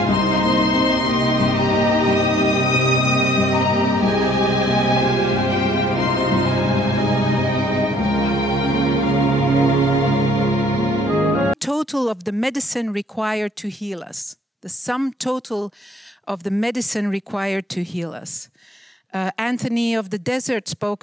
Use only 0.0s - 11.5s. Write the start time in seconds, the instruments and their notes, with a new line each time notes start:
Already playing: felt piano G#2 G#3 A#3
0.08 felt piano C2, cello section C3, viola section G3 D#4, violin section D#4 C5 C6
0.41 felt piano A#3
0.57 viola section G3
0.73 felt piano C4
1.05 felt piano A#3, viola section D#4, violin section G4 D#5
1.40 felt piano G2
1.58 violin section A#5
1.74 felt piano A#3
2.07 felt piano G2, violin section D#6
2.41 felt piano A#3
2.73 felt piano C4
3.05 felt piano A#3, viola section C4, violin section G4 D#5
3.38 felt piano G2
3.54 violin section A#5
3.70 felt piano A#3
4.02 felt piano C2, cello section C3, viola section G#3 C4, violin section D#5 G#5
4.35 felt piano G#3
4.52 viola section G3
4.67 felt piano A#3
4.99 felt piano G#3, viola section F4, violin section C5
5.32 felt piano G2
5.50 violin section G5
5.65 felt piano G#3
5.98 felt piano C2, viola section G3, violin section D#4 C5 C6
6.31 felt piano G2
6.48 violin section G#5
6.65 felt piano G#2
6.98 felt piano G#3, viola section D#4, violin section D#4 D#5
7.32 felt piano G2
7.48 violin section D#4 G5
7.65 felt piano G#3
7.99 felt piano C#2, cello section C#3, viola section F3 C#4, violin section F4 A#4 G5
8.34 felt piano G#3
8.69 felt piano A#3
9.03 felt piano G#3, violin section F5
9.37 felt piano G#2
9.71 felt piano G#3
10.06 felt piano G#2
10.40 felt piano G#3
10.74 felt piano A#3
11.08 cello section D#3, felt piano G#3, violin section G#4, flute G#4, cor anglais D#5
11.34 cello section F3, violin section G#4, flute C#5, cor anglais F5
11.42 felt piano G#2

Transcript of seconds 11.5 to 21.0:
total of the medicine required to heal us the sum total of the medicine required to heal us. Uh, Anthony of the Desert spoke